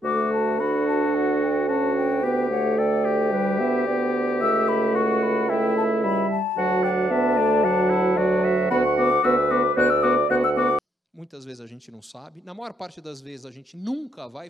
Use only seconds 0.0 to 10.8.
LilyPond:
<<
  \new Staff \with { instrumentName = "Flute" } { \time 4/4 \key d \major \tempo 4 = 111 d'''8 a''8 b''8 a''8 fis''8 g''8 a''8 g''8~ | g''8 fis''8 g''2~ g''8 r8 | e'''8 b''8 cis'''8 b''8 g''8 a''8 b''8 a''8~ | a''8 g''8 a''2~ a''8 r8 |
\key b \dorian b''16 cis'''16 d'''8 e'''8 d'''8 fis'''16 e'''16 d'''8 fis'''16 e'''16 d'''8 | }
  \new Staff \with { instrumentName = "Clarinet" } { \time 4/4 \key d \major a'1 | b'8 cis''8 d''4 b'8 e''8 d''4 | e''4 fis''4 e''4 e''8 r8 | fis''4 e''8 d''8 fis''4 d''8 e''8 |
\key b \dorian fis''4 b'4 d''4 fis''4 | }
  \new Staff \with { instrumentName = "Oboe" } { \time 4/4 \key d \major fis'4 fis'2 fis'4 | g'4 a'8 g'2~ g'8~ | g'4 fis'4 e'4. r8 | fis'8 d'4. d'8 e'8 fis'4 |
\key b \dorian fis'8 fis'8 fis'8 fis'8 fis'8 fis'8 fis'8 fis'8 | }
  \new Staff \with { instrumentName = "French horn" } { \time 4/4 \key d \major a4 d'2 cis'4 | b8 a4. g8 b8 b4 | a2 a4 g8 r8 | fis4 b8 a8 fis4 fis4 |
\key b \dorian b8 b8 b8 b8 b8 b8 b8 b8 | }
  \new Staff \with { instrumentName = "Bassoon" } { \clef bass \time 4/4 \key d \major d,1~ | d,1 | cis,2.~ cis,8 r8 | d,1 |
\key b \dorian d,4 d,4 d,4 d,4 | }
>>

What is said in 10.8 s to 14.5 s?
Muitas vezes a gente não sabe, na maior parte das vezes a gente nunca vai